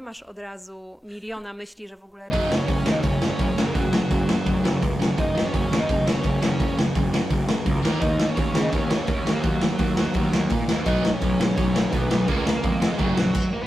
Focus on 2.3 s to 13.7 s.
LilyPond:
<<
  \new Staff \with { instrumentName = "Lead electric guitar" } { \time 4/4 \key fis \major \tempo 4 = 169 <dis' dis''>8. <cis' cis''>16 <cis' cis''>8. <dis' dis''>16 <cis' cis''>8. <cis' cis''>4 <ais ais'>16 | <fis fis'>2. r4 | <dis' dis''>8. <cis' cis''>16 <cis' cis''>8. <dis' dis''>8. <cis' cis''>4 <cis' cis''>8~ | <cis' cis''>8 r2. r8 |
<dis' dis''>8. <cis' cis''>16 <cis' cis''>8. <dis' dis''>16 <cis' cis''>8. <cis' cis''>4 <ais ais'>16 | <fis fis'>2. r4 | <dis' dis''>8. <cis' cis''>4~ <cis' cis''>16 <cis' cis''>4 <b b'>4 | <ais ais'>8 <ais ais'>4 <gis gis'>8 <fis fis'>4. <ais ais'>16 <b b'>16 | }
  \new Staff \with { instrumentName = "Distorted electric guitar" } { \clef bass \time 4/4 \key fis \major <fis, cis fis>8 <fis, cis>8 <fis, cis>8 <fis, cis>8 <fis, cis>8 <fis, cis>8 <fis, cis>8 <fis, cis>8 | <fis, cis>8 <fis, cis>8 <fis, cis>8 <fis, cis>8 <fis, cis>8 <fis, cis>8 <fis, cis>8 <fis, cis>8 | <fis, cis>8 <fis, cis>8 <fis, cis>8 <fis, cis>8 <fis, cis>8 <fis, cis>8 <fis, cis>8 <fis, cis>8 | <fis, cis>8 <fis, cis>8 <fis, cis>8 <fis, cis>8 <fis, cis>8 <fis, cis>8 <fis, cis>8 <dis ais dis'>8 |
<dis ais>8 <dis ais>8 <dis ais>8 <dis ais>8 <dis ais>8 <dis ais>8 <dis ais>8 <dis ais>8 | <dis ais>8 <dis ais>8 <dis ais>8 <dis ais>8 <dis ais>8 <dis ais>8 <dis ais>8 <dis ais>8 | <b, fis b>8 <b, fis>8 <b, fis>8 <b, fis>8 <b, fis>8 <b, fis>8 <b, fis>8 <b, fis>8 | <cis gis cis'>8 <cis gis>8 <cis gis>8 <cis gis>8 <fis, cis fis>8 <fis, cis>8 r4 | }
  \new Staff \with { instrumentName = "Overdriven electric guitar" } { \clef bass \time 4/4 \key fis \major <fis, cis fis>8 <fis, cis>8 <fis, cis>8 <fis, cis>8 <fis, cis>8 <fis, cis>8 <fis, cis>8 <fis, cis>8 | <fis, cis>8 <fis, cis>8 <fis, cis>8 <fis, cis>8 <fis, cis>8 <fis, cis>8 <fis, cis>8 <fis, cis>8 | <fis, cis>8 <fis, cis>8 <fis, cis>8 <fis, cis>8 <fis, cis>8 <fis, cis>8 <fis, cis>8 <fis, cis>8 | <fis, cis>8 <fis, cis>8 <fis, cis>8 <fis, cis>8 <fis, cis>8 <fis, cis>8 <fis, cis>8 <dis ais dis'>8 |
<dis ais>8 <dis ais>8 <dis ais>8 <dis ais>8 <dis ais>8 <dis ais>8 <dis ais>8 <dis ais>8 | <dis ais>8 <dis ais>8 <dis ais>8 <dis ais>8 <dis ais>8 <dis ais>8 <dis ais>8 <dis ais>8 | <b, fis b>8 <b, fis>8 <b, fis>8 <b, fis>8 <b, fis>8 <b, fis>8 <b, fis>8 <b, fis>8 | <cis gis cis'>8 <cis gis>8 <cis gis>8 <cis gis>8 <fis, cis fis>8 <fis, cis>8 r4 | }
  \new Staff \with { instrumentName = "Picked electric bass" } { \clef bass \time 4/4 \key fis \major fis,,4 fis,,8 dis,8 fis,,4 fis,,8 fis,,8 | fis,,4 fis,,4 fis,,8 fis,,8 cis,8 fis,,8 | fis,,4 fis,,8 dis,8 fis,,4 fis,,8 fis,,8 | fis,,4 fis,,4 fis,,8 fis,,8 cis,8 dis,8 |
dis,4 dis,8 cis8 dis,4 dis,8 dis,8 | dis,4 dis,4 dis,8 dis,8 ais,8 dis,8 | b,,4 b,,8 gis,8 b,,4 b,,8 b,,8 | cis,4 eis,4 fis,,8 ais,,8 r4 | }
  \new DrumStaff \with { instrumentName = "Drums" } \drummode { \time 4/4 <hho bd>8 sn8 <hho bd>8 sn8 <hho bd>8 sn8 <hho bd>8 sn8 | <hho bd>8 sn8 <hho bd>8 sn8 <hho bd>8 sn8 <hho bd>8 sn8 | <hho bd>8 sn8 <hho bd>8 sn8 <hho bd>8 sn8 <hho bd>8 sn8 | <hho bd>8 sn8 <hho bd>8 sn8 <hho bd>8 sn8 <hho bd>8 sn8 |
<hho bd>8 sn8 <hho bd>8 sn8 <hho bd>8 sn8 <hho bd>8 sn8 | <hho bd>8 sn8 <hho bd>8 sn8 <hho bd>8 sn8 <hho bd>8 sn8 | <hho bd>8 sn8 <hho bd>8 sn8 <hho bd>8 sn8 <hho bd>8 sn8 | <hho bd>8 sn8 <hho bd>8 sn8 <hho bd>8 sn8 <cymc bd>4 | }
>>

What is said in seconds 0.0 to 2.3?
masz od razu miliona myśli, że w ogóle